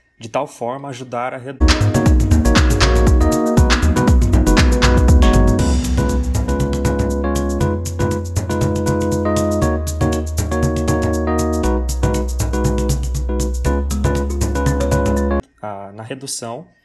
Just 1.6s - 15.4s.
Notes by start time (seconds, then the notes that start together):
Already playing: D#2
1.70 D#5, clap, shaker
1.80 G#2, muted conga, shaker
1.94 A#3 D#4 F#4 C#5, high conga, low conga, shaker
2.06 D#4, kick, muted conga, shaker
2.20 mid tom, shaker
2.31 D#2 A#3, low conga, shaker
2.45 A#1 A#3 D#4 F#4 C#5, muted conga, shaker
2.56 kick, clap, high conga, shaker
2.70 G#4, mid tom, muted conga, shaker
2.81 A#1 A#3 D#4 F#4 C#5, clap, high conga, low conga, shaker
2.96 muted conga, low conga, shaker
3.07 D#4, kick, shaker
3.21 D#2 A#3 D#4 F#4 D#5, shaker
3.32 muted conga, shaker
3.46 A#3, shaker
3.57 B1 G#3 B3 D#4 F#4 B4, kick, muted conga, high conga, shaker
3.71 clap, shaker
3.82 D#2 F#3, muted conga, shaker
3.96 G#3 B3 D#4 F#4 B4, high conga, low conga, shaker
4.08 kick, muted conga, shaker
4.22 F4, mid tom, shaker
4.33 B1 D#4, low conga, shaker
4.47 F#1 G#3 D#4 F#4 B4, muted conga, shaker
4.58 B3, kick, clap, high conga, low conga, shaker
4.72 B4, muted conga, shaker
4.83 B1 G#3 D#4 F#4 B4, clap, mid tom, high conga, shaker
4.97 F#3, kick, muted conga, shaker
5.08 D#2 B3, kick, high conga, shaker
5.22 F#1 G#3 D#4 F#4 C#5, snare, shaker
5.33 G#1 F#3, mid tom, muted conga, shaker
5.47 B3, mid tom, shaker
5.59 C#2 G#3 C#4 F4 B4, crash, impact, muted conga, high conga, shaker
5.84 muted conga, shaker
5.97 G#3 C#4 F4 B4, high conga, low conga, shaker
6.09 muted conga, shaker
6.23 shaker
6.34 low conga, shaker
6.48 G#3 C#4 F4 B4, muted conga, shaker
6.60 high conga, shaker
6.73 muted conga, shaker
6.85 G#3 C#4 F4 B4, high conga, low conga, shaker
6.99 muted conga, low conga, shaker
7.10 shaker
7.24 G#3 C#4 F4 C#5
7.36 muted conga, shaker
7.50 shaker
7.60 F2 G#3 D#4 F4 B4, muted conga, high conga, shaker
7.86 muted conga, shaker
7.99 G#3 D#4 F4 B4, high conga, low conga, shaker
8.11 muted conga, shaker
8.25 shaker
8.36 low conga, shaker
8.49 G#3 D#4 F4 B4, muted conga, shaker
8.61 high conga, low conga, shaker
8.76 muted conga, shaker
8.86 G#3 D#4 F4 B4, high conga, shaker
9.01 muted conga, shaker
9.12 high conga, shaker
9.25 G#3 D#4 F4 D#5
9.36 muted conga, shaker
9.51 shaker
9.62 D#2 A#3 D#4 F#4 C#5, muted conga, high conga, shaker
9.87 muted conga, shaker
10.01 A#3 D#4 F#4 C#5, high conga, low conga, shaker
10.13 muted conga, shaker
10.27 shaker
10.38 low conga, shaker
10.51 A#3 D#4 F#4 C#5, muted conga, shaker
10.63 high conga, shaker
10.76 muted conga, shaker
10.88 A#3 D#4 F#4 C#5, high conga, low conga, shaker
11.02 muted conga, low conga, shaker
11.14 shaker
11.27 A#3 D#4 F#4 D#5
11.39 muted conga, shaker
11.53 shaker
11.63 B1 G#3 D#4 F#4 B4, muted conga, high conga, shaker
11.89 muted conga, shaker
12.03 G#3 D#4 F#4 B4, high conga, low conga, shaker
12.14 muted conga, shaker
12.29 shaker
12.40 low conga, shaker
12.53 G#3 D#4 F#4 B4, muted conga, shaker
12.64 high conga, low conga, shaker
12.78 muted conga, shaker
12.89 high conga, shaker
13.03 muted conga, shaker
13.15 high conga, shaker
13.29 G#3 D#4 F#4 B4
13.40 muted conga, shaker
13.54 shaker
13.65 C#2 G#3 C#4 F4 B4, muted conga, high conga, shaker
13.91 G#3, muted conga, shaker
14.04 G#3 C#4 F4 B4, high conga, low conga, shaker
14.15 muted conga, shaker
14.30 F4, shaker
14.41 F4, low conga, shaker
14.55 G#3 C#4 F4 B4, muted conga, shaker
14.66 C#4, high conga, shaker
14.80 C#5, muted conga, shaker
14.91 G#3 C#4 F4 B4, high conga, low conga, shaker
15.05 G#3, muted conga, low conga, shaker
15.17 C#4, shaker
15.31 G#3 C#4 F4 C#5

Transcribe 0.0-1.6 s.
de tal forma ajudar a